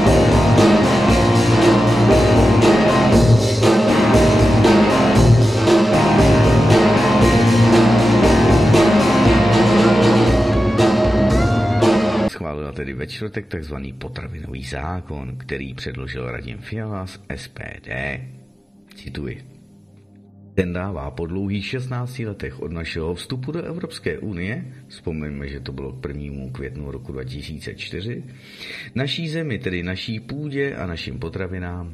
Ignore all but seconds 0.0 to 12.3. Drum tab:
HH |x-x-x-x-x-x-x-x-|x-x-x-x-x-x-x-x-|x-x-x-x-x-x-x-x-|x-x-x-x-x-x-x-x-|
SD |----oo-----oo---|----o-------o---|----oo-----oo---|----o------oo---|
BD |o-o-----o-------|o-o-----o-------|o-o-----o-------|o-o-----o-------|

HH |x-x-x-x---------|x---x---x---x---|
SD |----o---o-ooo-oo|----o-------o---|
BD |o-o-----o-------|o-o---o-o-------|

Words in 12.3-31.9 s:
schválila tedy ve čtvrtek tzv. potravinový zákon, který předložil Radim Fiala z SPD. Cituji. Ten dává po dlouhých 16 letech od našeho vstupu do Evropské unie, vzpomeňme, že to bylo k 1. květnu roku 2004, naší zemi, tedy naší půdě a našim potravinám